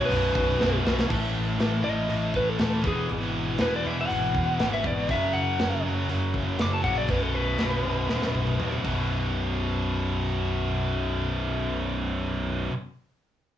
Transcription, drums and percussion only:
0.10 open hi-hat
0.35 kick
0.61 snare
0.87 snare
0.99 snare
1.10 kick, crash
1.60 snare, open hi-hat
2.10 open hi-hat
2.34 kick
2.59 snare, open hi-hat
2.84 kick
3.09 open hi-hat
3.58 snare, open hi-hat
4.10 open hi-hat
4.34 kick
4.59 snare, open hi-hat
4.84 kick
5.09 kick, open hi-hat
5.59 snare, open hi-hat
6.09 open hi-hat
6.34 kick
6.59 snare, open hi-hat
6.84 kick
7.08 kick, open hi-hat
7.58 snare, open hi-hat
8.09 snare
8.22 snare
8.35 high tom
8.47 high tom
8.60 mid tom
8.72 mid tom
8.85 kick, crash

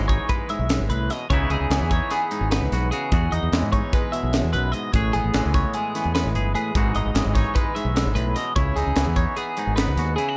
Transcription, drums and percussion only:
0.09 kick, closed hi-hat
0.29 kick, closed hi-hat
0.49 closed hi-hat
0.69 snare, closed hi-hat
0.90 closed hi-hat
1.10 snare, closed hi-hat
1.30 kick, closed hi-hat
1.50 closed hi-hat
1.71 snare, closed hi-hat
1.91 kick, closed hi-hat
2.10 snare, closed hi-hat
2.31 closed hi-hat
2.51 snare, closed hi-hat
2.72 snare, closed hi-hat
2.92 closed hi-hat
3.12 kick, closed hi-hat
3.32 closed hi-hat
3.53 snare, closed hi-hat
3.73 kick, closed hi-hat
3.93 kick, closed hi-hat
4.13 closed hi-hat
4.33 snare, closed hi-hat
4.53 closed hi-hat
4.73 closed hi-hat
4.93 kick, closed hi-hat
5.13 closed hi-hat
5.34 snare, closed hi-hat
5.54 kick, snare, closed hi-hat
5.74 closed hi-hat
5.95 snare, closed hi-hat
6.15 snare, closed hi-hat
6.35 closed hi-hat
6.55 closed hi-hat
6.75 kick, closed hi-hat
6.95 closed hi-hat
7.15 snare, closed hi-hat
7.35 kick, snare, closed hi-hat
7.55 kick, closed hi-hat
7.76 closed hi-hat
7.96 snare, closed hi-hat
8.16 closed hi-hat
8.36 snare, closed hi-hat
8.56 kick, closed hi-hat
8.76 snare, closed hi-hat
8.96 snare, closed hi-hat
9.16 kick, closed hi-hat
9.37 closed hi-hat
9.57 closed hi-hat
9.77 snare, closed hi-hat
9.97 snare, closed hi-hat
10.18 closed hi-hat

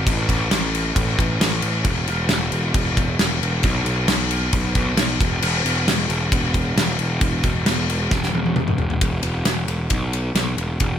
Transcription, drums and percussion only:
0.07 kick, crash
0.29 kick, crash
0.51 snare, crash
0.75 crash
0.96 kick, crash
1.19 kick, crash
1.41 snare, crash
1.62 crash
1.84 kick, crash
2.07 crash
2.29 snare, crash
2.52 crash
2.74 kick, crash
2.97 kick, crash
3.19 snare, crash
3.43 crash
3.63 kick, crash
3.86 crash
4.08 snare, crash
4.31 crash
4.53 kick, crash
4.75 kick, crash
4.97 snare, crash
5.21 kick, crash
5.42 crash
5.66 crash
5.88 snare, crash
6.10 crash
6.32 kick, crash
6.54 kick, crash
6.77 snare, crash
6.99 crash
7.21 kick, crash
7.43 kick, crash
7.66 snare, crash
7.90 crash
8.11 kick, snare
8.23 snare
8.35 high tom
8.46 high tom
8.56 mid tom
8.68 mid tom
8.78 floor tom
8.90 floor tom
9.01 kick, ride
9.23 ride
9.45 snare, ride
9.68 ride
9.90 kick, ride
10.13 ride
10.35 snare, ride
10.58 ride
10.80 kick, ride

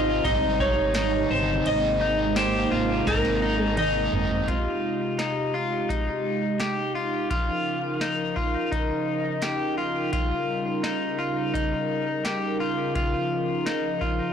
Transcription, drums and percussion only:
0.25 kick, ride
0.60 kick
0.94 snare, ride, tambourine
1.66 ride
2.36 snare, ride, tambourine
3.07 kick, snare, ride
3.25 snare
3.60 high tom
3.77 mid tom, ride
4.13 floor tom
4.31 floor tom
4.48 kick, closed hi-hat
5.19 snare, closed hi-hat
5.90 kick, closed hi-hat
6.60 snare, closed hi-hat
7.31 kick, closed hi-hat
8.01 snare, closed hi-hat
8.37 kick
8.72 kick, closed hi-hat
9.42 snare, closed hi-hat
10.13 kick, closed hi-hat
10.84 snare, closed hi-hat
11.55 kick, closed hi-hat
12.25 snare, closed hi-hat
12.95 kick, closed hi-hat
13.67 snare, closed hi-hat
14.02 kick

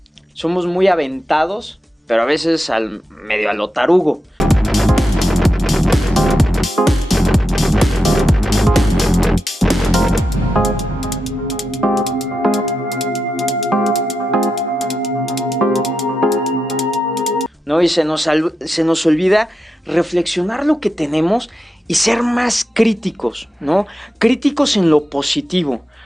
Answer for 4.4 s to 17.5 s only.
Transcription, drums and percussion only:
4.41 closed hi-hat
4.51 kick, closed hi-hat
4.65 closed hi-hat
4.74 open hi-hat
4.89 kick, closed hi-hat
4.98 kick, snare, closed hi-hat
5.12 closed hi-hat
5.22 open hi-hat
5.36 closed hi-hat
5.45 kick, closed hi-hat
5.60 closed hi-hat
5.69 open hi-hat
5.83 closed hi-hat
5.92 kick, snare, closed hi-hat
6.07 closed hi-hat
6.16 open hi-hat
6.31 closed hi-hat
6.40 kick, closed hi-hat
6.54 closed hi-hat
6.63 open hi-hat
6.87 kick, snare, closed hi-hat
7.02 closed hi-hat
7.11 open hi-hat
7.25 closed hi-hat
7.34 kick, closed hi-hat
7.49 closed hi-hat
7.58 open hi-hat
7.72 closed hi-hat
7.81 kick, snare, closed hi-hat
7.96 closed hi-hat
8.05 open hi-hat
8.19 closed hi-hat
8.28 kick, closed hi-hat
8.43 closed hi-hat
8.52 open hi-hat
8.67 kick, closed hi-hat
8.76 kick, snare, closed hi-hat
8.90 closed hi-hat
9.00 open hi-hat
9.14 closed hi-hat
9.23 closed hi-hat
9.38 closed hi-hat
9.47 open hi-hat
9.61 closed hi-hat
9.70 snare, closed hi-hat
9.85 closed hi-hat
9.94 open hi-hat
10.08 closed hi-hat
10.18 closed hi-hat
10.32 closed hi-hat
10.65 closed hi-hat
10.79 closed hi-hat
11.03 closed hi-hat
11.12 closed hi-hat
11.26 closed hi-hat
11.50 closed hi-hat
11.59 closed hi-hat
11.74 closed hi-hat
11.97 closed hi-hat
12.07 closed hi-hat
12.21 closed hi-hat
12.54 closed hi-hat
12.68 closed hi-hat
12.92 closed hi-hat
13.01 closed hi-hat
13.15 closed hi-hat
13.39 closed hi-hat
13.48 closed hi-hat
13.63 closed hi-hat
13.86 closed hi-hat
13.96 closed hi-hat
14.10 closed hi-hat
14.43 closed hi-hat
14.58 closed hi-hat
14.81 closed hi-hat
14.90 closed hi-hat
15.05 closed hi-hat
15.28 closed hi-hat
15.37 closed hi-hat
15.52 closed hi-hat
15.76 closed hi-hat
15.85 closed hi-hat
15.99 closed hi-hat
16.32 closed hi-hat
16.46 closed hi-hat
16.70 closed hi-hat
16.79 closed hi-hat
16.93 closed hi-hat
17.17 closed hi-hat
17.26 closed hi-hat
17.41 closed hi-hat

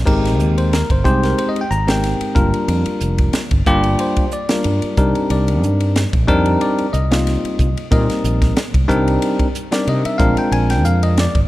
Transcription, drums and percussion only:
0.07 kick, crash
0.25 snare, ride
0.40 hi-hat pedal
0.58 ride
0.73 snare, ride
0.90 kick, ride
1.05 kick, hi-hat pedal
1.23 snare, ride
1.38 ride
1.56 ride
1.71 hi-hat pedal
1.88 snare, ride
2.04 snare, ride
2.21 ride
2.36 kick, hi-hat pedal
2.54 ride
2.68 ride
2.86 ride
3.01 hi-hat pedal
3.18 kick, ride
3.33 snare, ride
3.51 kick, ride
3.66 kick, hi-hat pedal
3.84 ride
3.99 ride
4.16 kick, ride
4.31 hi-hat pedal
4.49 snare, ride
4.64 ride
4.82 ride
4.97 kick, hi-hat pedal
5.15 ride
5.30 ride
5.48 ride
5.63 hi-hat pedal
5.80 ride
5.96 snare, ride
6.13 kick, ride
6.28 kick, hi-hat pedal
6.46 ride
6.61 ride
6.78 ride
6.94 hi-hat pedal
7.12 snare, ride
7.27 snare, ride
7.45 ride
7.59 kick, hi-hat pedal
7.77 ride
7.92 kick, ride
8.10 snare, ride
8.24 hi-hat pedal
8.42 kick, snare, ride
8.57 snare, ride
8.74 kick, ride
8.89 kick, hi-hat pedal
9.08 ride
9.22 ride
9.39 kick, ride
9.55 hi-hat pedal
9.72 snare, ride
9.87 ride
10.05 ride
10.20 kick, hi-hat pedal
10.37 ride
10.52 ride
10.70 snare, ride
10.85 hi-hat pedal
11.03 ride
11.18 snare, ride
11.35 kick, ride

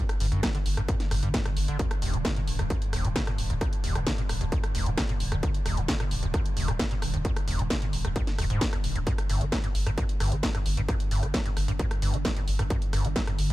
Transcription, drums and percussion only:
0.09 cross-stick, closed hi-hat
0.20 open hi-hat
0.32 closed hi-hat
0.43 kick, cross-stick, snare, closed hi-hat
0.55 closed hi-hat
0.66 open hi-hat
0.77 cross-stick, closed hi-hat
0.89 kick, closed hi-hat
1.00 snare, closed hi-hat
1.11 cross-stick, open hi-hat
1.23 closed hi-hat
1.34 kick, snare, closed hi-hat
1.45 cross-stick, closed hi-hat
1.57 open hi-hat
1.68 closed hi-hat
1.79 kick, closed hi-hat
1.91 cross-stick, closed hi-hat
2.02 open hi-hat
2.14 closed hi-hat
2.25 kick, cross-stick, snare, closed hi-hat
2.36 closed hi-hat
2.48 open hi-hat
2.59 cross-stick, closed hi-hat
2.70 kick, closed hi-hat
2.82 closed hi-hat
2.93 cross-stick, open hi-hat
3.05 closed hi-hat
3.16 kick, snare, closed hi-hat
3.27 cross-stick, closed hi-hat
3.38 open hi-hat
3.50 closed hi-hat
3.61 kick, cross-stick, closed hi-hat
3.73 closed hi-hat
3.84 open hi-hat
3.95 cross-stick, closed hi-hat
4.07 kick, snare, closed hi-hat
4.18 closed hi-hat
4.29 cross-stick, open hi-hat
4.41 closed hi-hat
4.52 kick, closed hi-hat
4.64 cross-stick, closed hi-hat
4.75 open hi-hat
4.86 closed hi-hat
4.97 kick, cross-stick, snare, closed hi-hat
5.09 closed hi-hat
5.20 open hi-hat
5.32 cross-stick, closed hi-hat
5.43 kick, closed hi-hat
5.54 closed hi-hat
5.66 cross-stick, open hi-hat
5.77 closed hi-hat
5.88 kick, snare, closed hi-hat
6.00 cross-stick, closed hi-hat
6.11 open hi-hat
6.23 closed hi-hat
6.34 kick, cross-stick, closed hi-hat
6.46 closed hi-hat
6.57 open hi-hat
6.68 cross-stick, closed hi-hat
6.79 kick, snare, closed hi-hat
6.91 closed hi-hat
7.02 cross-stick, open hi-hat
7.14 closed hi-hat
7.25 kick, closed hi-hat
7.36 cross-stick, closed hi-hat
7.48 open hi-hat
7.59 closed hi-hat
7.70 kick, cross-stick, snare, closed hi-hat
7.82 closed hi-hat
7.93 open hi-hat
8.05 cross-stick, closed hi-hat
8.16 kick, closed hi-hat
8.27 snare, closed hi-hat
8.38 cross-stick, open hi-hat
8.50 closed hi-hat
8.61 kick, snare, closed hi-hat
8.73 cross-stick, closed hi-hat
8.84 open hi-hat
8.96 closed hi-hat
9.07 kick, closed hi-hat
9.18 cross-stick, closed hi-hat
9.29 open hi-hat
9.41 closed hi-hat
9.52 kick, cross-stick, snare, closed hi-hat
9.64 closed hi-hat
9.75 open hi-hat
9.86 cross-stick, closed hi-hat
9.98 kick, closed hi-hat
10.09 closed hi-hat
10.20 cross-stick, open hi-hat
10.32 closed hi-hat
10.43 kick, snare, closed hi-hat
10.55 cross-stick, closed hi-hat
10.66 open hi-hat
10.77 closed hi-hat
10.89 kick, cross-stick, closed hi-hat
11.00 closed hi-hat
11.11 open hi-hat
11.23 cross-stick, closed hi-hat
11.34 kick, snare, closed hi-hat
11.46 closed hi-hat
11.57 cross-stick, open hi-hat
11.68 closed hi-hat
11.79 kick, closed hi-hat
11.91 cross-stick, closed hi-hat
12.02 open hi-hat
12.14 closed hi-hat
12.25 kick, cross-stick, snare, closed hi-hat
12.36 closed hi-hat
12.48 open hi-hat
12.59 cross-stick, closed hi-hat
12.70 kick, closed hi-hat
12.82 closed hi-hat
12.93 cross-stick, open hi-hat
13.05 closed hi-hat
13.16 kick, snare, closed hi-hat
13.27 cross-stick, closed hi-hat
13.39 open hi-hat

